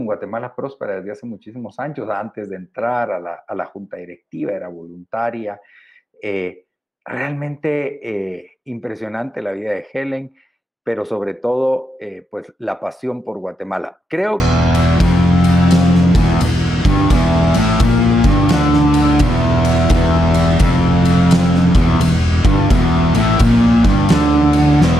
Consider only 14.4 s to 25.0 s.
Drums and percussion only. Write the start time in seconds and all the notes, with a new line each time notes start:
14.75 ride
15.00 kick, ride
15.44 ride
15.71 snare, ride
15.95 snare
16.15 kick, ride
16.41 ride
16.85 kick, ride
17.10 kick, ride
17.54 ride
17.80 kick, ride
18.24 kick, ride
18.49 snare, ride
18.73 snare
18.94 ride
19.19 kick, ride
19.65 ride
19.90 kick, ride
20.34 ride
20.59 kick, ride
21.05 ride
21.31 snare, ride
21.55 snare
21.75 kick, ride
22.01 ride
22.45 kick, ride
22.70 kick, ride
23.15 ride
23.39 kick, ride
23.84 kick, ride
24.09 snare, ride
24.53 ride
24.82 snare